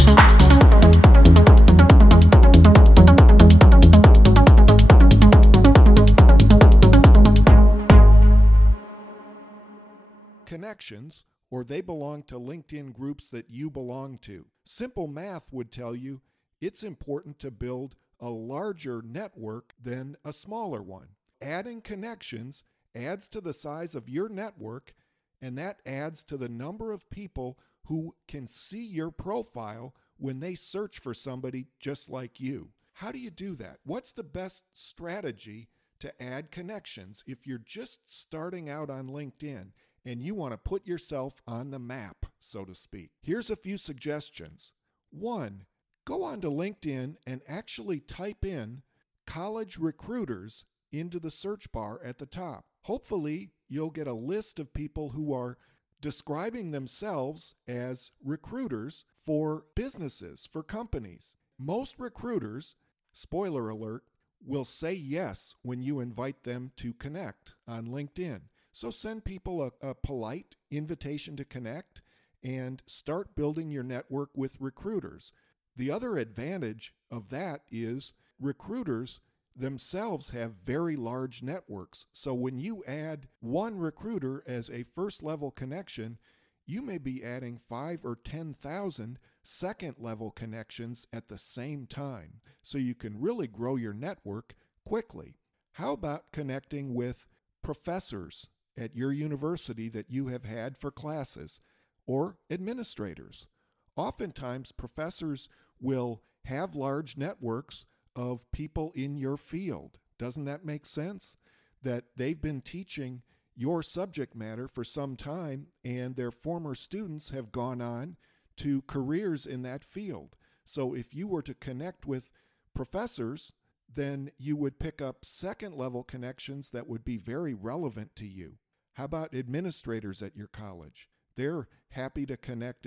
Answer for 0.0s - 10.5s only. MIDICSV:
0, 0, Header, 1, 4, 480
1, 0, Start_track
1, 0, Tempo, 428571
1, 684, Time_signature, 4, 2, 24, 8
1, 11717, End_track
2, 0, Start_track
2, 0, Title_t, "Synth pluck"
2, 0, Program_c, 0, 84
2, 82, Note_on_c, 0, 56, 77
2, 128, Note_off_c, 0, 56, 0
2, 202, Note_on_c, 0, 56, 83
2, 230, Note_off_c, 0, 56, 0
2, 443, Note_on_c, 0, 54, 77
2, 471, Note_off_c, 0, 54, 0
2, 564, Note_on_c, 0, 61, 80
2, 610, Note_off_c, 0, 61, 0
2, 803, Note_on_c, 0, 56, 76
2, 849, Note_off_c, 0, 56, 0
2, 923, Note_on_c, 0, 56, 76
2, 951, Note_off_c, 0, 56, 0
2, 1163, Note_on_c, 0, 54, 84
2, 1191, Note_off_c, 0, 54, 0
2, 1282, Note_on_c, 0, 61, 76
2, 1329, Note_off_c, 0, 61, 0
2, 1523, Note_on_c, 0, 56, 77
2, 1569, Note_off_c, 0, 56, 0
2, 1643, Note_on_c, 0, 56, 84
2, 1671, Note_off_c, 0, 56, 0
2, 1885, Note_on_c, 0, 54, 75
2, 1912, Note_off_c, 0, 54, 0
2, 2004, Note_on_c, 0, 61, 77
2, 2050, Note_off_c, 0, 61, 0
2, 2244, Note_on_c, 0, 56, 78
2, 2290, Note_off_c, 0, 56, 0
2, 2364, Note_on_c, 0, 56, 82
2, 2391, Note_off_c, 0, 56, 0
2, 2603, Note_on_c, 0, 54, 81
2, 2631, Note_off_c, 0, 54, 0
2, 2724, Note_on_c, 0, 61, 76
2, 2770, Note_off_c, 0, 61, 0
2, 2966, Note_on_c, 0, 56, 77
2, 3011, Note_off_c, 0, 56, 0
2, 3085, Note_on_c, 0, 56, 85
2, 3112, Note_off_c, 0, 56, 0
2, 3325, Note_on_c, 0, 54, 76
2, 3352, Note_off_c, 0, 54, 0
2, 3445, Note_on_c, 0, 61, 74
2, 3490, Note_off_c, 0, 61, 0
2, 3685, Note_on_c, 0, 56, 73
2, 3730, Note_off_c, 0, 56, 0
2, 3806, Note_on_c, 0, 56, 76
2, 3833, Note_off_c, 0, 56, 0
2, 4045, Note_on_c, 0, 54, 84
2, 4072, Note_off_c, 0, 54, 0
2, 4166, Note_on_c, 0, 61, 73
2, 4210, Note_off_c, 0, 61, 0
2, 4405, Note_on_c, 0, 56, 74
2, 4450, Note_off_c, 0, 56, 0
2, 4524, Note_on_c, 0, 56, 82
2, 4552, Note_off_c, 0, 56, 0
2, 4765, Note_on_c, 0, 54, 75
2, 4792, Note_off_c, 0, 54, 0
2, 4885, Note_on_c, 0, 61, 77
2, 4930, Note_off_c, 0, 61, 0
2, 5125, Note_on_c, 0, 56, 76
2, 5170, Note_off_c, 0, 56, 0
2, 5246, Note_on_c, 0, 56, 75
2, 5272, Note_off_c, 0, 56, 0
2, 5486, Note_on_c, 0, 54, 85
2, 5512, Note_off_c, 0, 54, 0
2, 5605, Note_on_c, 0, 61, 72
2, 5650, Note_off_c, 0, 61, 0
2, 5845, Note_on_c, 0, 56, 76
2, 5890, Note_off_c, 0, 56, 0
2, 5965, Note_on_c, 0, 56, 84
2, 5992, Note_off_c, 0, 56, 0
2, 6203, Note_on_c, 0, 54, 75
2, 6231, Note_off_c, 0, 54, 0
2, 6322, Note_on_c, 0, 61, 74
2, 6369, Note_off_c, 0, 61, 0
2, 6563, Note_on_c, 0, 56, 75
2, 6609, Note_off_c, 0, 56, 0
2, 6682, Note_on_c, 0, 56, 75
2, 6710, Note_off_c, 0, 56, 0
2, 6922, Note_on_c, 0, 54, 85
2, 6950, Note_off_c, 0, 54, 0
2, 7044, Note_on_c, 0, 61, 74
2, 7089, Note_off_c, 0, 61, 0
2, 7284, Note_on_c, 0, 56, 73
2, 7330, Note_off_c, 0, 56, 0
2, 7404, Note_on_c, 0, 56, 85
2, 7432, Note_off_c, 0, 56, 0
2, 7645, Note_on_c, 0, 54, 77
2, 7672, Note_off_c, 0, 54, 0
2, 7763, Note_on_c, 0, 61, 76
2, 7809, Note_off_c, 0, 61, 0
2, 8004, Note_on_c, 0, 56, 77
2, 8050, Note_off_c, 0, 56, 0
2, 8124, Note_on_c, 0, 56, 78
2, 8151, Note_off_c, 0, 56, 0
2, 8364, Note_on_c, 0, 56, 90
2, 8498, Note_off_c, 0, 56, 0
2, 8845, Note_on_c, 0, 56, 91
2, 8978, Note_off_c, 0, 56, 0
2, 11717, End_track
3, 0, Start_track
3, 0, Title_t, "FM bass"
3, 0, Program_c, 1, 39
3, 0, Note_on_c, 1, 37, 95
3, 157, Note_off_c, 1, 37, 0
3, 445, Note_on_c, 1, 37, 93
3, 638, Note_off_c, 1, 37, 0
3, 924, Note_on_c, 1, 40, 98
3, 1117, Note_off_c, 1, 40, 0
3, 1404, Note_on_c, 1, 40, 99
3, 1597, Note_off_c, 1, 40, 0
3, 1884, Note_on_c, 1, 40, 100
3, 2077, Note_off_c, 1, 40, 0
3, 2364, Note_on_c, 1, 40, 90
3, 2557, Note_off_c, 1, 40, 0
3, 2844, Note_on_c, 1, 40, 99
3, 3037, Note_off_c, 1, 40, 0
3, 3325, Note_on_c, 1, 40, 101
3, 3517, Note_off_c, 1, 40, 0
3, 3806, Note_on_c, 1, 40, 100
3, 3998, Note_off_c, 1, 40, 0
3, 4286, Note_on_c, 1, 40, 88
3, 4478, Note_off_c, 1, 40, 0
3, 4766, Note_on_c, 1, 32, 98
3, 4958, Note_off_c, 1, 32, 0
3, 5246, Note_on_c, 1, 32, 98
3, 5438, Note_off_c, 1, 32, 0
3, 5725, Note_on_c, 1, 32, 99
3, 5918, Note_off_c, 1, 32, 0
3, 6205, Note_on_c, 1, 32, 89
3, 6397, Note_off_c, 1, 32, 0
3, 6683, Note_on_c, 1, 32, 93
3, 6877, Note_off_c, 1, 32, 0
3, 7164, Note_on_c, 1, 32, 94
3, 7357, Note_off_c, 1, 32, 0
3, 7644, Note_on_c, 1, 32, 102
3, 7837, Note_off_c, 1, 32, 0
3, 8123, Note_on_c, 1, 32, 93
3, 8317, Note_off_c, 1, 32, 0
3, 8365, Note_on_c, 1, 32, 94
3, 8498, Note_off_c, 1, 32, 0
3, 8844, Note_on_c, 1, 32, 93
3, 9759, Note_off_c, 1, 32, 0
3, 11717, End_track
4, 0, Start_track
4, 0, Title_t, "Drums"
4, 82, Note_on_c, 9, 42, 50
4, 82, Note_on_c, 9, 54, 31
4, 194, Note_off_c, 9, 42, 0
4, 194, Note_off_c, 9, 54, 0
4, 202, Note_on_c, 9, 39, 114
4, 202, Note_on_c, 9, 42, 49
4, 202, Note_on_c, 9, 54, 42
4, 204, Note_on_c, 9, 36, 127
4, 314, Note_off_c, 9, 39, 0
4, 314, Note_off_c, 9, 42, 0
4, 314, Note_off_c, 9, 54, 0
4, 316, Note_off_c, 9, 36, 0
4, 322, Note_on_c, 9, 42, 25
4, 322, Note_on_c, 9, 54, 30
4, 434, Note_off_c, 9, 42, 0
4, 434, Note_off_c, 9, 54, 0
4, 443, Note_on_c, 9, 46, 94
4, 443, Note_on_c, 9, 54, 74
4, 555, Note_off_c, 9, 46, 0
4, 555, Note_off_c, 9, 54, 0
4, 563, Note_on_c, 9, 42, 50
4, 563, Note_on_c, 9, 54, 31
4, 675, Note_off_c, 9, 42, 0
4, 675, Note_off_c, 9, 54, 0
4, 683, Note_on_c, 9, 42, 48
4, 684, Note_on_c, 9, 36, 110
4, 795, Note_off_c, 9, 42, 0
4, 796, Note_off_c, 9, 36, 0
4, 803, Note_on_c, 9, 42, 23
4, 915, Note_off_c, 9, 42, 0
4, 923, Note_on_c, 9, 42, 87
4, 1035, Note_off_c, 9, 42, 0
4, 1043, Note_on_c, 9, 42, 49
4, 1155, Note_off_c, 9, 42, 0
4, 1163, Note_on_c, 9, 42, 51
4, 1164, Note_on_c, 9, 36, 119
4, 1275, Note_off_c, 9, 42, 0
4, 1276, Note_off_c, 9, 36, 0
4, 1283, Note_on_c, 9, 42, 24
4, 1395, Note_off_c, 9, 42, 0
4, 1403, Note_on_c, 9, 42, 85
4, 1515, Note_off_c, 9, 42, 0
4, 1524, Note_on_c, 9, 42, 51
4, 1636, Note_off_c, 9, 42, 0
4, 1643, Note_on_c, 9, 42, 50
4, 1644, Note_on_c, 9, 36, 115
4, 1755, Note_off_c, 9, 42, 0
4, 1756, Note_off_c, 9, 36, 0
4, 1763, Note_on_c, 9, 42, 26
4, 1875, Note_off_c, 9, 42, 0
4, 1883, Note_on_c, 9, 42, 85
4, 1995, Note_off_c, 9, 42, 0
4, 2003, Note_on_c, 9, 42, 48
4, 2115, Note_off_c, 9, 42, 0
4, 2123, Note_on_c, 9, 42, 50
4, 2125, Note_on_c, 9, 36, 120
4, 2235, Note_off_c, 9, 42, 0
4, 2237, Note_off_c, 9, 36, 0
4, 2244, Note_on_c, 9, 42, 24
4, 2356, Note_off_c, 9, 42, 0
4, 2363, Note_on_c, 9, 42, 81
4, 2475, Note_off_c, 9, 42, 0
4, 2483, Note_on_c, 9, 42, 49
4, 2595, Note_off_c, 9, 42, 0
4, 2603, Note_on_c, 9, 42, 51
4, 2605, Note_on_c, 9, 36, 109
4, 2715, Note_off_c, 9, 42, 0
4, 2717, Note_off_c, 9, 36, 0
4, 2724, Note_on_c, 9, 42, 25
4, 2836, Note_off_c, 9, 42, 0
4, 2843, Note_on_c, 9, 42, 91
4, 2955, Note_off_c, 9, 42, 0
4, 2963, Note_on_c, 9, 42, 50
4, 3075, Note_off_c, 9, 42, 0
4, 3083, Note_on_c, 9, 42, 51
4, 3085, Note_on_c, 9, 36, 116
4, 3195, Note_off_c, 9, 42, 0
4, 3197, Note_off_c, 9, 36, 0
4, 3203, Note_on_c, 9, 42, 25
4, 3315, Note_off_c, 9, 42, 0
4, 3322, Note_on_c, 9, 42, 86
4, 3434, Note_off_c, 9, 42, 0
4, 3443, Note_on_c, 9, 42, 54
4, 3555, Note_off_c, 9, 42, 0
4, 3563, Note_on_c, 9, 42, 53
4, 3565, Note_on_c, 9, 36, 110
4, 3675, Note_off_c, 9, 42, 0
4, 3677, Note_off_c, 9, 36, 0
4, 3683, Note_on_c, 9, 42, 27
4, 3795, Note_off_c, 9, 42, 0
4, 3803, Note_on_c, 9, 42, 88
4, 3915, Note_off_c, 9, 42, 0
4, 3924, Note_on_c, 9, 42, 50
4, 4036, Note_off_c, 9, 42, 0
4, 4043, Note_on_c, 9, 42, 52
4, 4045, Note_on_c, 9, 36, 118
4, 4155, Note_off_c, 9, 42, 0
4, 4157, Note_off_c, 9, 36, 0
4, 4163, Note_on_c, 9, 42, 25
4, 4275, Note_off_c, 9, 42, 0
4, 4284, Note_on_c, 9, 42, 91
4, 4396, Note_off_c, 9, 42, 0
4, 4404, Note_on_c, 9, 42, 51
4, 4516, Note_off_c, 9, 42, 0
4, 4525, Note_on_c, 9, 36, 106
4, 4525, Note_on_c, 9, 42, 51
4, 4637, Note_off_c, 9, 36, 0
4, 4637, Note_off_c, 9, 42, 0
4, 4645, Note_on_c, 9, 42, 25
4, 4757, Note_off_c, 9, 42, 0
4, 4764, Note_on_c, 9, 42, 88
4, 4876, Note_off_c, 9, 42, 0
4, 4884, Note_on_c, 9, 42, 52
4, 4996, Note_off_c, 9, 42, 0
4, 5004, Note_on_c, 9, 42, 54
4, 5005, Note_on_c, 9, 36, 114
4, 5116, Note_off_c, 9, 42, 0
4, 5117, Note_off_c, 9, 36, 0
4, 5125, Note_on_c, 9, 42, 27
4, 5237, Note_off_c, 9, 42, 0
4, 5245, Note_on_c, 9, 42, 91
4, 5357, Note_off_c, 9, 42, 0
4, 5364, Note_on_c, 9, 42, 53
4, 5476, Note_off_c, 9, 42, 0
4, 5485, Note_on_c, 9, 36, 110
4, 5485, Note_on_c, 9, 42, 54
4, 5597, Note_off_c, 9, 36, 0
4, 5597, Note_off_c, 9, 42, 0
4, 5604, Note_on_c, 9, 42, 27
4, 5716, Note_off_c, 9, 42, 0
4, 5723, Note_on_c, 9, 42, 91
4, 5835, Note_off_c, 9, 42, 0
4, 5844, Note_on_c, 9, 42, 54
4, 5956, Note_off_c, 9, 42, 0
4, 5964, Note_on_c, 9, 42, 54
4, 5965, Note_on_c, 9, 36, 114
4, 6076, Note_off_c, 9, 42, 0
4, 6077, Note_off_c, 9, 36, 0
4, 6084, Note_on_c, 9, 42, 27
4, 6196, Note_off_c, 9, 42, 0
4, 6205, Note_on_c, 9, 42, 92
4, 6317, Note_off_c, 9, 42, 0
4, 6325, Note_on_c, 9, 42, 53
4, 6437, Note_off_c, 9, 42, 0
4, 6444, Note_on_c, 9, 42, 54
4, 6445, Note_on_c, 9, 36, 109
4, 6556, Note_off_c, 9, 42, 0
4, 6557, Note_off_c, 9, 36, 0
4, 6564, Note_on_c, 9, 42, 26
4, 6676, Note_off_c, 9, 42, 0
4, 6683, Note_on_c, 9, 42, 92
4, 6795, Note_off_c, 9, 42, 0
4, 6804, Note_on_c, 9, 42, 53
4, 6916, Note_off_c, 9, 42, 0
4, 6925, Note_on_c, 9, 36, 114
4, 6925, Note_on_c, 9, 42, 53
4, 7037, Note_off_c, 9, 36, 0
4, 7037, Note_off_c, 9, 42, 0
4, 7046, Note_on_c, 9, 42, 27
4, 7158, Note_off_c, 9, 42, 0
4, 7165, Note_on_c, 9, 42, 93
4, 7277, Note_off_c, 9, 42, 0
4, 7286, Note_on_c, 9, 42, 57
4, 7398, Note_off_c, 9, 42, 0
4, 7405, Note_on_c, 9, 36, 114
4, 7406, Note_on_c, 9, 42, 52
4, 7517, Note_off_c, 9, 36, 0
4, 7518, Note_off_c, 9, 42, 0
4, 7525, Note_on_c, 9, 42, 27
4, 7637, Note_off_c, 9, 42, 0
4, 7645, Note_on_c, 9, 42, 93
4, 7757, Note_off_c, 9, 42, 0
4, 7765, Note_on_c, 9, 42, 54
4, 7877, Note_off_c, 9, 42, 0
4, 7885, Note_on_c, 9, 36, 120
4, 7885, Note_on_c, 9, 42, 54
4, 7997, Note_off_c, 9, 36, 0
4, 7997, Note_off_c, 9, 42, 0
4, 8004, Note_on_c, 9, 42, 26
4, 8116, Note_off_c, 9, 42, 0
4, 8124, Note_on_c, 9, 42, 91
4, 8236, Note_off_c, 9, 42, 0
4, 8245, Note_on_c, 9, 42, 55
4, 8357, Note_off_c, 9, 42, 0
4, 8364, Note_on_c, 9, 36, 109
4, 8476, Note_off_c, 9, 36, 0
4, 8844, Note_on_c, 9, 36, 114
4, 8956, Note_off_c, 9, 36, 0
4, 11717, End_track
0, 0, End_of_file